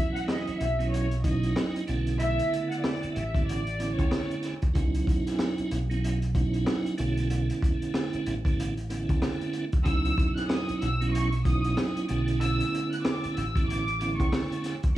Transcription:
Already playing: E3 F#3 B3 C#4 E4 E5
0.14 F#5, closed hi-hat
0.28 D#5, cross-stick, snare
0.47 muted fingered electric bass stroke, closed hi-hat
0.60 B1 E5, closed hi-hat
0.79 D#3 F#3 B3 C#4 E4, closed hi-hat
0.92 C#5, closed hi-hat
1.11 closed hi-hat
1.24 F#3 B3 C#4 D#4 E4 D#5, kick, closed hi-hat
1.43 closed hi-hat
1.56 cross-stick, snare
1.76 closed hi-hat
1.87 B1 D3 A3 B3 C#4 E4, closed hi-hat
2.07 closed hi-hat
2.19 C#3 D3 A3 B3 E4 E5, closed hi-hat
2.39 closed hi-hat
2.54 closed hi-hat
2.71 F#5, closed hi-hat
2.82 D5, cross-stick, snare
3.03 muted fingered electric bass stroke, closed hi-hat
3.15 A1 E5, closed hi-hat
3.34 D3 A3 B3 C#4 E4, kick, closed hi-hat
3.47 D5, closed hi-hat
3.67 closed hi-hat
3.78 D3 A3 B3 C#4 E4, closed hi-hat
3.97 C#2 C#5, kick, closed hi-hat
4.11 cross-stick, snare
4.31 closed hi-hat
4.43 snare, closed hi-hat
4.62 kick, closed hi-hat
4.74 C#2 F#3 B3 C#4 D#4 E4, kick, closed hi-hat
4.95 closed hi-hat
5.07 kick, closed hi-hat
5.27 snare, closed hi-hat
5.39 cross-stick, snare
5.58 muted fingered electric bass stroke, closed hi-hat
5.71 B1, closed hi-hat
5.90 D#3 F#3 B3 C#4 E4, closed hi-hat
6.04 closed hi-hat
6.22 closed hi-hat
6.35 F#3 B3 C#4 D#4 E4, kick, closed hi-hat
6.54 closed hi-hat
6.66 cross-stick, snare
6.86 closed hi-hat
6.98 B1 D3 A3 B3 C#4 E4, closed hi-hat
7.17 closed hi-hat
7.29 D3 A3 B3 C#4 E4, closed hi-hat
7.50 closed hi-hat
7.62 kick, closed hi-hat
7.82 closed hi-hat
7.94 cross-stick, snare
8.13 muted fingered electric bass stroke, closed hi-hat
8.26 A1, closed hi-hat
8.45 D3 A3 B3 C#4 E4, kick, closed hi-hat
8.60 closed hi-hat
8.77 closed hi-hat
8.89 D3 A3 B3 C#4 E4, closed hi-hat
9.09 C#2, kick, closed hi-hat
9.22 cross-stick, snare
9.41 closed hi-hat
9.53 closed hi-hat
9.72 kick, closed hi-hat
9.84 C#2 F#3 B3 C#4 D#4 E4 E6, kick, closed hi-hat
10.05 closed hi-hat
10.18 kick, closed hi-hat
10.36 F#6, snare, closed hi-hat
10.49 D#6, cross-stick, snare
10.68 muted fingered electric bass stroke, closed hi-hat
10.81 B1 E6, closed hi-hat
11.00 D#3 F#3 B3 C#4 E4, closed hi-hat
11.13 C#6, closed hi-hat
11.32 closed hi-hat
11.45 F#3 B3 C#4 D#4 E4 D#6, kick, closed hi-hat
11.64 closed hi-hat
11.77 cross-stick, snare
11.97 closed hi-hat
12.08 B1 D3 A3 B3 C#4 E4, closed hi-hat
12.28 closed hi-hat
12.40 D3 A3 B3 C#4 E4 E6, closed hi-hat
12.60 closed hi-hat
12.74 closed hi-hat
12.92 F#6, closed hi-hat
13.03 D6, cross-stick, snare
13.24 muted fingered electric bass stroke, closed hi-hat
13.36 A1 E6, closed hi-hat
13.55 D3 A3 B3 C#4 E4, kick, closed hi-hat
13.68 D6, closed hi-hat
13.88 closed hi-hat
14.00 D3 A3 B3 C#4 E4, closed hi-hat
14.18 C#2 C#6, kick, closed hi-hat
14.32 cross-stick, snare
14.52 closed hi-hat
14.64 snare, closed hi-hat
14.83 kick, closed hi-hat

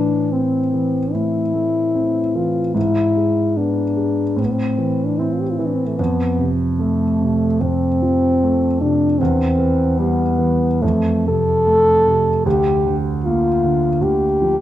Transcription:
Already playing: A2 E3 D4
0.32 C4
0.74 E3
1.13 A2 E4
1.54 A3
1.95 C4
2.35 E3 F4
2.74 G#2 E4
3.16 G#3
3.56 B3 D4
3.97 G#3
4.36 A2 C4
4.45 B3
4.51 C4
4.78 E3
5.05 D4
5.19 C4 E4
5.33 F4
5.41 G4
5.50 F4
5.57 E3 E4
5.66 D4
5.75 C4
5.87 A3
5.97 F2 B3
6.39 C3
6.78 A3
7.21 C3
7.60 F2 C4
8.02 F3
8.44 A3
8.81 C3 D4
9.19 E2 C4
9.59 E3
9.98 G3 B3
10.39 E3
10.82 F2 A3
11.27 C3 A4
11.67 A3
12.07 C3
12.46 D2 G4
12.86 D3
13.24 A#3 F4
13.64 D3
14.01 D2 G4
14.42 F3

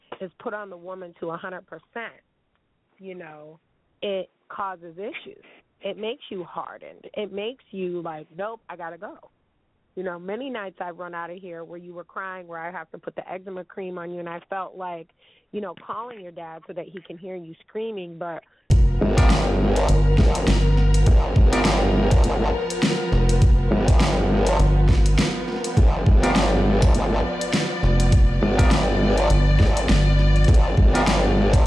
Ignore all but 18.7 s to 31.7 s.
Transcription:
Already playing: F1 F3 B3 A#4
18.71 kick, closed hi-hat
19.01 G1
19.17 B3 F4 G4 A#4, kick, snare, closed hi-hat
19.30 snare, closed hi-hat
19.76 closed hi-hat
19.89 G1, closed hi-hat
20.18 G1, kick, snare
20.35 closed hi-hat
20.47 G1, snare, closed hi-hat
20.77 snare
20.94 closed hi-hat
21.06 G1, kick, closed hi-hat
21.36 G1, kick
21.53 B3 F4 G4 A#4, snare, closed hi-hat
21.65 snare, closed hi-hat
22.11 kick, closed hi-hat
22.24 G1, closed hi-hat
22.70 closed hi-hat
22.83 snare, closed hi-hat
23.12 F1, snare
23.29 closed hi-hat
23.42 kick, closed hi-hat
23.71 G1
23.88 kick, snare, closed hi-hat
24.00 snare, closed hi-hat
24.47 closed hi-hat
24.59 G1, closed hi-hat
24.89 kick, snare
25.06 closed hi-hat
25.19 snare, closed hi-hat
25.48 snare
25.52 snare
25.56 snare
25.60 snare
25.64 snare, closed hi-hat
25.67 snare
25.71 snare
25.74 G1 D5, kick, snare, closed hi-hat
26.06 G1, kick
26.23 B3 F4 G4 A#4, snare, closed hi-hat
26.36 snare, closed hi-hat
26.82 kick, closed hi-hat
26.95 G1, closed hi-hat
27.41 closed hi-hat
27.53 snare, closed hi-hat
27.83 F1, snare
28.00 closed hi-hat
28.12 kick, closed hi-hat
28.42 G1
28.58 B3 F4 G4 A#4, kick, snare, closed hi-hat
28.71 snare, closed hi-hat
29.18 closed hi-hat
29.30 G1, closed hi-hat
29.60 G1, kick, snare
29.77 closed hi-hat
29.89 G1, snare, closed hi-hat
30.19 snare
30.36 closed hi-hat
30.44 G1, kick, closed hi-hat
30.49 closed hi-hat
30.54 closed hi-hat
30.77 G1, kick
30.94 B3 F4 G4 A#4, snare, closed hi-hat
31.07 snare, closed hi-hat
31.53 kick, closed hi-hat

